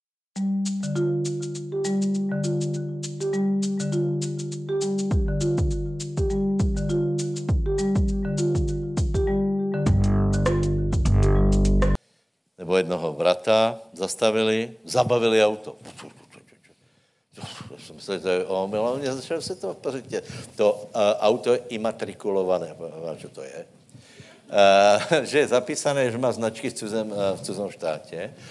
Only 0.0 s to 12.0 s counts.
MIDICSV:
0, 0, Header, 1, 4, 480
1, 0, Start_track
1, 0, Tempo, 594059
1, 292, Time_signature, 4, 2, 24, 8
1, 9659, End_track
2, 0, Start_track
2, 0, Title_t, "Marimba"
2, 0, Program_c, 0, 12
2, 291, Note_on_c, 0, 55, 71
2, 370, Note_off_c, 0, 55, 0
2, 672, Note_on_c, 0, 50, 64
2, 768, Note_off_c, 0, 50, 0
2, 771, Note_on_c, 0, 65, 71
2, 850, Note_off_c, 0, 65, 0
2, 1391, Note_on_c, 0, 67, 61
2, 1448, Note_off_c, 0, 67, 0
2, 1492, Note_on_c, 0, 55, 69
2, 1571, Note_off_c, 0, 55, 0
2, 1869, Note_on_c, 0, 50, 67
2, 1966, Note_off_c, 0, 50, 0
2, 1971, Note_on_c, 0, 65, 58
2, 2050, Note_off_c, 0, 65, 0
2, 2590, Note_on_c, 0, 67, 67
2, 2648, Note_off_c, 0, 67, 0
2, 2692, Note_on_c, 0, 55, 71
2, 2770, Note_off_c, 0, 55, 0
2, 3069, Note_on_c, 0, 50, 67
2, 3166, Note_off_c, 0, 50, 0
2, 3171, Note_on_c, 0, 65, 70
2, 3250, Note_off_c, 0, 65, 0
2, 3788, Note_on_c, 0, 67, 67
2, 3847, Note_off_c, 0, 67, 0
2, 3892, Note_on_c, 0, 55, 60
2, 3971, Note_off_c, 0, 55, 0
2, 4271, Note_on_c, 0, 50, 68
2, 4367, Note_off_c, 0, 50, 0
2, 4370, Note_on_c, 0, 65, 70
2, 4450, Note_off_c, 0, 65, 0
2, 4989, Note_on_c, 0, 67, 71
2, 5047, Note_off_c, 0, 67, 0
2, 5091, Note_on_c, 0, 55, 76
2, 5170, Note_off_c, 0, 55, 0
2, 5470, Note_on_c, 0, 50, 69
2, 5567, Note_off_c, 0, 50, 0
2, 5570, Note_on_c, 0, 65, 72
2, 5650, Note_off_c, 0, 65, 0
2, 6189, Note_on_c, 0, 67, 73
2, 6247, Note_off_c, 0, 67, 0
2, 6289, Note_on_c, 0, 55, 74
2, 6369, Note_off_c, 0, 55, 0
2, 6668, Note_on_c, 0, 50, 70
2, 6766, Note_off_c, 0, 50, 0
2, 6772, Note_on_c, 0, 65, 72
2, 6851, Note_off_c, 0, 65, 0
2, 7389, Note_on_c, 0, 67, 72
2, 7448, Note_off_c, 0, 67, 0
2, 7492, Note_on_c, 0, 55, 75
2, 7571, Note_off_c, 0, 55, 0
2, 7868, Note_on_c, 0, 50, 78
2, 7966, Note_off_c, 0, 50, 0
2, 7972, Note_on_c, 0, 55, 72
2, 8050, Note_off_c, 0, 55, 0
2, 8351, Note_on_c, 0, 50, 70
2, 8447, Note_off_c, 0, 50, 0
2, 8452, Note_on_c, 0, 65, 69
2, 8531, Note_off_c, 0, 65, 0
2, 9071, Note_on_c, 0, 67, 67
2, 9129, Note_off_c, 0, 67, 0
2, 9173, Note_on_c, 0, 55, 75
2, 9251, Note_off_c, 0, 55, 0
2, 9550, Note_on_c, 0, 50, 73
2, 9647, Note_off_c, 0, 50, 0
2, 9659, End_track
3, 0, Start_track
3, 0, Title_t, "Upright bass"
3, 0, Program_c, 1, 32
3, 7969, Note_on_c, 1, 31, 95
3, 8893, Note_off_c, 1, 31, 0
3, 8930, Note_on_c, 1, 31, 96
3, 9659, Note_off_c, 1, 31, 0
3, 9659, End_track
4, 0, Start_track
4, 0, Title_t, "Drums"
4, 294, Note_on_c, 9, 69, 27
4, 374, Note_off_c, 9, 69, 0
4, 534, Note_on_c, 9, 69, 65
4, 615, Note_off_c, 9, 69, 0
4, 672, Note_on_c, 9, 69, 39
4, 753, Note_off_c, 9, 69, 0
4, 774, Note_on_c, 9, 69, 27
4, 855, Note_off_c, 9, 69, 0
4, 1013, Note_on_c, 9, 69, 59
4, 1094, Note_off_c, 9, 69, 0
4, 1151, Note_on_c, 9, 69, 35
4, 1232, Note_off_c, 9, 69, 0
4, 1253, Note_on_c, 9, 69, 26
4, 1333, Note_off_c, 9, 69, 0
4, 1493, Note_on_c, 9, 69, 69
4, 1574, Note_off_c, 9, 69, 0
4, 1631, Note_on_c, 9, 69, 41
4, 1712, Note_off_c, 9, 69, 0
4, 1733, Note_on_c, 9, 69, 30
4, 1814, Note_off_c, 9, 69, 0
4, 1972, Note_on_c, 9, 69, 72
4, 2053, Note_off_c, 9, 69, 0
4, 2111, Note_on_c, 9, 69, 41
4, 2191, Note_off_c, 9, 69, 0
4, 2214, Note_on_c, 9, 69, 30
4, 2294, Note_off_c, 9, 69, 0
4, 2454, Note_on_c, 9, 69, 74
4, 2535, Note_off_c, 9, 69, 0
4, 2593, Note_on_c, 9, 69, 39
4, 2674, Note_off_c, 9, 69, 0
4, 2694, Note_on_c, 9, 69, 29
4, 2775, Note_off_c, 9, 69, 0
4, 2933, Note_on_c, 9, 69, 69
4, 3014, Note_off_c, 9, 69, 0
4, 3070, Note_on_c, 9, 69, 39
4, 3151, Note_off_c, 9, 69, 0
4, 3171, Note_on_c, 9, 69, 30
4, 3252, Note_off_c, 9, 69, 0
4, 3411, Note_on_c, 9, 69, 70
4, 3492, Note_off_c, 9, 69, 0
4, 3549, Note_on_c, 9, 69, 41
4, 3630, Note_off_c, 9, 69, 0
4, 3653, Note_on_c, 9, 69, 29
4, 3734, Note_off_c, 9, 69, 0
4, 3892, Note_on_c, 9, 69, 73
4, 3973, Note_off_c, 9, 69, 0
4, 4030, Note_on_c, 9, 69, 43
4, 4111, Note_off_c, 9, 69, 0
4, 4130, Note_on_c, 9, 36, 111
4, 4130, Note_on_c, 9, 69, 33
4, 4211, Note_off_c, 9, 36, 0
4, 4211, Note_off_c, 9, 69, 0
4, 4371, Note_on_c, 9, 69, 74
4, 4452, Note_off_c, 9, 69, 0
4, 4508, Note_on_c, 9, 36, 101
4, 4509, Note_on_c, 9, 69, 44
4, 4589, Note_off_c, 9, 36, 0
4, 4589, Note_off_c, 9, 69, 0
4, 4612, Note_on_c, 9, 69, 32
4, 4692, Note_off_c, 9, 69, 0
4, 4851, Note_on_c, 9, 69, 71
4, 4931, Note_off_c, 9, 69, 0
4, 4989, Note_on_c, 9, 36, 54
4, 4989, Note_on_c, 9, 69, 38
4, 5069, Note_off_c, 9, 36, 0
4, 5069, Note_off_c, 9, 69, 0
4, 5091, Note_on_c, 9, 69, 32
4, 5172, Note_off_c, 9, 69, 0
4, 5330, Note_on_c, 9, 36, 105
4, 5331, Note_on_c, 9, 69, 77
4, 5411, Note_off_c, 9, 36, 0
4, 5412, Note_off_c, 9, 69, 0
4, 5469, Note_on_c, 9, 69, 41
4, 5550, Note_off_c, 9, 69, 0
4, 5572, Note_on_c, 9, 69, 33
4, 5653, Note_off_c, 9, 69, 0
4, 5811, Note_on_c, 9, 69, 74
4, 5892, Note_off_c, 9, 69, 0
4, 5949, Note_on_c, 9, 69, 43
4, 6030, Note_off_c, 9, 69, 0
4, 6050, Note_on_c, 9, 36, 117
4, 6051, Note_on_c, 9, 69, 32
4, 6131, Note_off_c, 9, 36, 0
4, 6132, Note_off_c, 9, 69, 0
4, 6291, Note_on_c, 9, 69, 72
4, 6372, Note_off_c, 9, 69, 0
4, 6428, Note_on_c, 9, 36, 100
4, 6429, Note_on_c, 9, 69, 42
4, 6509, Note_off_c, 9, 36, 0
4, 6510, Note_off_c, 9, 69, 0
4, 6531, Note_on_c, 9, 69, 29
4, 6611, Note_off_c, 9, 69, 0
4, 6772, Note_on_c, 9, 69, 66
4, 6853, Note_off_c, 9, 69, 0
4, 6908, Note_on_c, 9, 36, 56
4, 6911, Note_on_c, 9, 69, 40
4, 6989, Note_off_c, 9, 36, 0
4, 6992, Note_off_c, 9, 69, 0
4, 7013, Note_on_c, 9, 69, 30
4, 7094, Note_off_c, 9, 69, 0
4, 7250, Note_on_c, 9, 36, 102
4, 7253, Note_on_c, 9, 69, 80
4, 7331, Note_off_c, 9, 36, 0
4, 7334, Note_off_c, 9, 69, 0
4, 7388, Note_on_c, 9, 36, 57
4, 7392, Note_on_c, 9, 69, 42
4, 7469, Note_off_c, 9, 36, 0
4, 7472, Note_off_c, 9, 69, 0
4, 7970, Note_on_c, 9, 36, 111
4, 7972, Note_on_c, 9, 42, 61
4, 7973, Note_on_c, 9, 69, 51
4, 8051, Note_off_c, 9, 36, 0
4, 8053, Note_off_c, 9, 42, 0
4, 8054, Note_off_c, 9, 69, 0
4, 8111, Note_on_c, 9, 42, 43
4, 8112, Note_on_c, 9, 69, 29
4, 8192, Note_off_c, 9, 42, 0
4, 8193, Note_off_c, 9, 69, 0
4, 8351, Note_on_c, 9, 69, 60
4, 8432, Note_off_c, 9, 69, 0
4, 8452, Note_on_c, 9, 37, 72
4, 8452, Note_on_c, 9, 42, 59
4, 8452, Note_on_c, 9, 69, 50
4, 8532, Note_off_c, 9, 37, 0
4, 8532, Note_off_c, 9, 42, 0
4, 8533, Note_off_c, 9, 69, 0
4, 8590, Note_on_c, 9, 42, 39
4, 8590, Note_on_c, 9, 69, 31
4, 8671, Note_off_c, 9, 42, 0
4, 8671, Note_off_c, 9, 69, 0
4, 8829, Note_on_c, 9, 36, 93
4, 8832, Note_on_c, 9, 69, 57
4, 8910, Note_off_c, 9, 36, 0
4, 8913, Note_off_c, 9, 69, 0
4, 8934, Note_on_c, 9, 42, 62
4, 8935, Note_on_c, 9, 69, 53
4, 9015, Note_off_c, 9, 42, 0
4, 9015, Note_off_c, 9, 69, 0
4, 9072, Note_on_c, 9, 42, 43
4, 9073, Note_on_c, 9, 69, 31
4, 9153, Note_off_c, 9, 42, 0
4, 9154, Note_off_c, 9, 69, 0
4, 9312, Note_on_c, 9, 42, 29
4, 9313, Note_on_c, 9, 69, 58
4, 9393, Note_off_c, 9, 42, 0
4, 9394, Note_off_c, 9, 69, 0
4, 9413, Note_on_c, 9, 42, 60
4, 9414, Note_on_c, 9, 69, 51
4, 9494, Note_off_c, 9, 42, 0
4, 9495, Note_off_c, 9, 69, 0
4, 9552, Note_on_c, 9, 37, 76
4, 9552, Note_on_c, 9, 42, 42
4, 9552, Note_on_c, 9, 69, 29
4, 9633, Note_off_c, 9, 37, 0
4, 9633, Note_off_c, 9, 42, 0
4, 9633, Note_off_c, 9, 69, 0
4, 9659, End_track
0, 0, End_of_file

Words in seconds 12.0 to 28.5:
nebo jednoho brata zastavili, zabavili auto jsem myslel, že to je omyl, ale začal se to pořádně. To uh, auto je imatrikulované, co to je? Uh, že je zapísané, že má značky v cizem, uh, v cizom štátě.